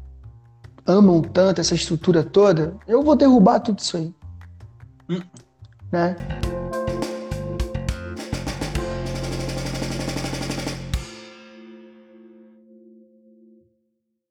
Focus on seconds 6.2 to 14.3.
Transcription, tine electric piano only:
6.20 6.45 A#3 medium
6.20 6.43 F4 medium
6.20 6.46 G4 medium
6.20 6.44 C5 medium
6.43 6.67 A3 medium
6.43 6.67 E4 medium
6.43 6.67 F4 medium
6.43 6.67 C5 medium
6.71 7.67 A3 medium
6.71 7.68 E4 medium
6.71 7.68 F4 medium
6.71 7.68 C5 medium
8.74 11.01 A3 medium
8.74 11.01 E4 medium
8.74 11.02 F4 medium
8.78 11.03 C5 medium

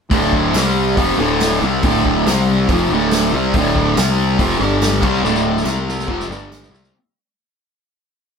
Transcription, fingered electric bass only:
0.11 0.51 D1 medium
0.54 0.94 C2 medium
0.98 1.18 F1 medium
1.18 1.59 D1 medium
1.62 1.82 C2 loud
1.83 2.23 D1 loud
2.26 2.66 C2 loud
2.68 2.89 F1 medium
2.90 3.30 D1 medium
3.33 3.53 C2 loud
3.54 3.94 D1 medium
3.98 4.37 C2 loud
4.39 4.59 F1 medium
4.60 4.99 G1 loud
5.02 5.22 C2 medium
5.22 5.63 D1 medium
5.65 6.05 C2 loud
6.08 6.27 F1 medium
6.28 6.69 G1 loud
6.69 6.91 C2 medium

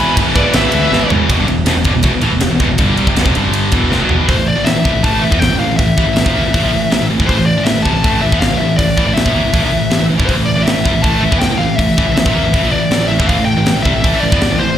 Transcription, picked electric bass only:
0.17 0.29 G#1 medium
0.36 0.48 G#1 medium
0.54 0.67 G#1 loud
0.72 0.85 D2 medium
0.92 1.04 G#1 loud
1.09 1.22 G#2 medium
1.29 1.37 E1 loud
1.38 1.47 G1 loud
1.47 1.65 E1 medium
1.65 1.75 E1 medium
1.75 1.84 E1 medium
1.85 1.94 G1 medium
1.95 2.03 E1 medium
2.04 2.12 E1 medium
2.13 2.22 E1 medium
2.22 2.31 A1 medium
2.32 2.41 E1 medium
2.41 2.50 E1 medium
2.51 2.59 E1 medium
2.60 2.69 E1 medium
2.69 2.78 E1 medium
2.79 2.96 G1 loud
2.98 3.06 C2 loud
3.07 3.15 F1 medium
3.17 3.25 E1 loud
3.26 3.34 F1 medium
3.36 3.70 G1 medium
3.72 3.90 E1 medium
3.92 4.00 F1 medium
4.02 4.10 B1 loud
4.10 4.19 E1 medium
4.20 4.28 B1 medium
4.28 4.37 A1 loud
4.38 4.55 A1 medium
4.56 4.65 A1 medium
4.66 4.74 A1 medium
4.75 4.84 A1 medium
4.85 4.93 C2 medium
4.94 5.03 A1 medium
5.04 5.21 A1 medium
5.22 5.31 A1 medium
5.32 5.40 E2 medium
5.41 5.49 A1 medium
5.50 5.59 A1 medium
5.59 5.77 A1 medium
5.79 5.96 A1 medium
5.98 6.06 A1 medium
6.07 6.16 A1 medium
6.16 6.25 A1 medium
6.26 6.34 A#1 medium
6.36 6.44 D#2 medium
6.46 6.54 A1 medium
6.54 6.63 A1 medium
6.64 6.73 A#1 medium
6.73 6.90 A1 medium
6.92 7.00 A1 medium
7.01 7.10 A1 medium
7.11 7.19 A1 medium
7.20 7.28 A1 loud
7.29 7.38 A1 loud
7.39 7.56 A1 medium
7.58 7.66 A1 medium
7.67 7.76 A1 medium
7.77 7.85 A1 medium
7.86 7.94 C2 medium
7.95 8.03 A1 medium
8.04 8.22 A1 loud
8.22 8.31 A1 medium
8.32 8.40 E2 medium
8.41 8.50 A1 medium
8.50 8.59 A1 medium
8.60 8.78 A1 medium
8.79 8.96 A1 medium
8.98 9.05 A1 medium
9.06 9.15 A1 medium
9.16 9.25 A1 medium
9.26 9.34 A#1 medium
9.35 9.43 D#2 medium
9.44 9.53 A1 medium
9.54 9.63 A1 medium
9.63 9.71 A#1 medium
9.71 9.90 A1 medium
9.91 10.00 A1 medium
10.00 10.09 A1 medium
10.10 10.19 A1 medium
10.20 10.28 A1 medium
10.29 10.38 A1 medium
10.38 10.56 A1 medium
10.57 10.66 A1 medium
10.66 10.75 A1 medium
10.76 10.85 A1 medium
10.86 10.94 C2 loud
10.95 11.03 A1 medium
11.04 11.21 A1 loud
11.23 11.32 A1 medium
11.32 11.41 E2 medium
11.42 11.50 A1 medium
11.50 11.60 A1 medium
11.61 11.78 A1 medium
11.79 11.96 A1 medium
11.98 12.06 A1 loud
12.07 12.15 A1 medium
12.16 12.25 A1 medium
12.26 12.34 A#1 medium
12.35 12.43 D#2 medium
12.44 12.53 A1 medium
12.54 12.62 A1 loud
12.62 12.71 A#1 medium
12.72 12.90 A1 medium
12.91 12.99 A1 medium
13.00 13.08 A1 medium
13.09 13.18 A1 medium
13.20 13.29 A1 loud
13.29 13.37 A1 loud
13.38 13.56 A1 medium
13.57 13.66 A1 medium
13.67 13.75 A1 medium
13.76 13.84 A1 medium
13.85 13.94 C2 medium
13.95 14.03 A1 medium
14.04 14.22 A1 medium
14.23 14.32 A1 medium
14.32 14.41 E2 medium
14.42 14.51 A1 medium
14.51 14.59 A1 medium
14.60 14.77 A1 medium

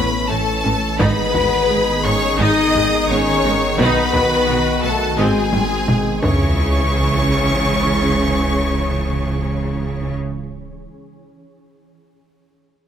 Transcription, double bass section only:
0.30 0.38 A1 medium
0.66 0.74 A1 medium
1.01 1.09 G#1 loud
1.36 1.44 G#1 medium
1.70 1.78 G#1 medium
2.05 2.13 G#1 medium
2.40 2.48 G#1 loud
2.74 2.82 G#1 medium
3.09 3.17 G#1 medium
3.44 3.52 G#1 medium
3.78 3.86 B1 loud
4.13 4.21 B1 medium
4.48 4.56 B1 medium
4.84 4.92 B1 medium
5.18 5.26 G#1 loud
5.53 5.61 G#1 medium
5.88 5.96 G#1 medium
6.23 10.13 C#2 medium

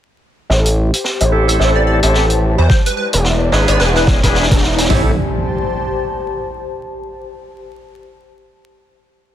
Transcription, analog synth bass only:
0.50 0.91 A1 medium
1.21 1.58 A1 medium
1.60 2.01 A1 medium
2.03 2.56 A1 medium
2.58 2.68 E2 loud
3.14 3.51 E1 loud
3.53 3.66 G#1 medium
3.68 3.78 G#1 loud
3.80 4.21 E1 loud
4.24 4.49 E1 loud
4.51 4.88 E1 loud
4.90 5.16 A1 loud

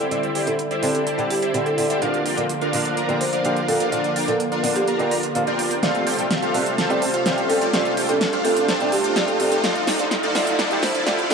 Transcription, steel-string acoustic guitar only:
0.11 0.33 D3 medium
0.11 0.33 G3 medium
0.11 0.34 C4 medium
0.11 0.34 E4 medium
0.46 0.61 D3 medium
0.46 0.61 G3 medium
0.46 0.61 C4 medium
0.46 0.61 E4 medium
0.82 1.05 D3 medium
0.82 1.05 G3 medium
0.82 1.05 C4 medium
0.82 1.05 D4 loud
1.18 1.32 D3 loud
1.18 1.32 G3 medium
1.18 1.32 C4 medium
1.18 1.33 G4 loud
1.54 1.68 D3 medium
1.54 1.68 G3 medium
1.54 1.68 C4 medium
1.54 1.68 G4 medium
1.78 1.98 D3 medium
1.78 1.98 G3 medium
1.78 1.99 C4 medium
1.78 1.99 G4 medium
2.01 2.24 D3 medium
2.01 2.24 F3 medium
2.01 2.24 A#3 medium
2.01 2.24 F4 medium
2.37 2.51 D3 medium
2.37 2.51 F3 medium
2.37 2.51 A#3 medium
2.37 2.52 F4 medium
2.73 2.95 D3 medium
2.73 2.95 F3 medium
2.73 2.96 A#3 medium
2.73 2.96 D4 loud
3.08 3.23 D3 loud
3.08 3.23 F3 medium
3.08 3.23 A#3 medium
3.08 3.23 G4 loud
3.44 3.58 D3 medium
3.44 3.58 F3 medium
3.44 3.59 A#3 medium
3.44 3.59 G4 loud
3.68 3.89 D3 medium
3.68 3.89 F3 medium
3.68 3.89 A#3 medium
3.68 3.89 G4 medium
3.92 4.14 D3 medium
3.92 4.14 F3 medium
3.92 4.15 A#3 medium
3.92 4.15 F4 medium
4.27 4.42 D3 medium
4.27 4.42 F3 medium
4.27 4.42 A#3 medium
4.27 4.42 F4 medium
4.63 4.86 D3 medium
4.63 4.86 F3 medium
4.63 4.86 A#3 medium
4.63 4.86 D4 loud
4.99 5.13 D3 medium
4.99 5.13 F3 medium
4.99 5.13 A#3 medium
4.99 5.14 G4 loud
5.35 5.45 D3 loud
5.35 5.45 F3 medium
5.35 5.46 A#3 medium
5.35 5.46 F4 loud
5.47 5.61 D3 medium
5.47 5.61 F3 medium
5.47 5.61 A#3 medium
5.47 5.61 F4 medium
5.82 6.05 C3 medium
5.82 6.05 G3 medium
5.82 6.05 A3 medium
5.82 6.05 F4 medium
6.18 6.32 C3 medium
6.18 6.32 G3 medium
6.18 6.33 A3 medium
6.18 6.33 F4 medium
6.54 6.76 C3 medium
6.54 6.76 G3 medium
6.54 6.76 A3 medium
6.54 6.77 D4 loud
6.89 7.03 C3 medium
6.89 7.04 G3 medium
6.89 7.04 A3 medium
6.89 7.04 G4 loud
7.25 7.39 C3 medium
7.25 7.39 G3 medium
7.25 7.40 A3 medium
7.25 7.40 G4 loud
7.49 7.70 C3 medium
7.49 7.70 G3 medium
7.49 7.70 A3 medium
7.49 7.70 G4 medium
7.73 7.95 C3 medium
7.73 7.95 G3 medium
7.73 7.96 A3 medium
7.73 7.96 F4 medium
8.08 8.23 C3 medium
8.08 8.23 G3 medium
8.08 8.23 A3 medium
8.08 8.23 F4 medium
8.44 8.67 C3 medium
8.44 8.67 G3 medium
8.44 8.67 A3 medium
8.44 8.67 D4 loud
8.80 8.94 C3 loud
8.80 8.94 G3 medium
8.80 8.94 A3 medium
8.80 8.95 G4 loud
9.16 9.30 C3 medium
9.16 9.30 G3 medium
9.16 9.30 A3 medium
9.16 9.30 G4 loud
9.39 9.60 C3 medium
9.39 9.60 G3 medium
9.39 9.60 A3 medium
9.39 9.61 G4 medium
9.63 9.86 D3 medium
9.63 9.86 F3 medium
9.63 9.86 A3 medium
9.63 9.86 F4 medium
9.99 10.13 D3 medium
9.99 10.13 F3 medium
9.99 10.13 A3 medium
9.99 10.14 F4 medium
10.35 10.57 D3 loud
10.35 10.57 F3 medium
10.35 10.57 A3 medium
10.35 10.58 E4 loud
10.71 10.85 D3 loud
10.71 10.85 F3 medium
10.71 10.85 A3 medium
10.71 10.85 G4 loud
11.06 11.20 D3 medium
11.06 11.20 F3 medium
11.06 11.21 A3 medium
11.06 11.21 G4 loud
11.30 11.34 D3 medium
11.30 11.34 F3 medium
11.30 11.34 A3 medium

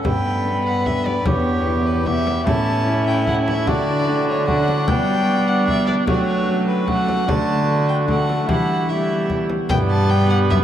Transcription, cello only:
0.05 1.22 G2 medium
1.26 2.49 E2 medium
2.47 3.68 A2 medium
3.67 4.89 D3 medium
4.87 6.07 G3 medium
6.07 7.29 F#3 medium
7.27 8.48 D3 medium
8.49 9.48 E3 medium
9.71 10.52 G2 medium
10.50 10.64 F#2 medium

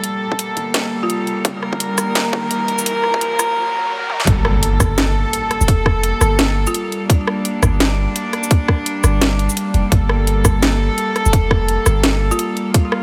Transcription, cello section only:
0.00 4.23 G3 medium
0.00 4.23 A#3 medium
0.00 1.42 A4 medium
1.44 4.24 A#4 medium
4.27 13.03 G3 medium
4.27 13.03 A#3 medium
4.27 7.09 A4 medium
7.09 9.91 D4 medium
9.92 12.73 A4 medium
12.74 13.03 F4 medium

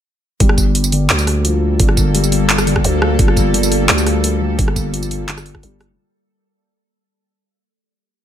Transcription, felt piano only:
0.40 0.57 G3 loud
0.92 1.43 D3 medium
1.45 1.78 F3 medium
1.80 1.96 D3 medium
2.15 2.31 G3 loud
2.67 3.18 D3 medium
3.19 3.53 F3 medium
3.54 3.71 D3 medium
3.89 4.06 G3 loud
4.41 4.92 D3 medium
4.93 5.27 F3 medium
5.28 5.45 D3 medium
5.63 5.80 G3 loud

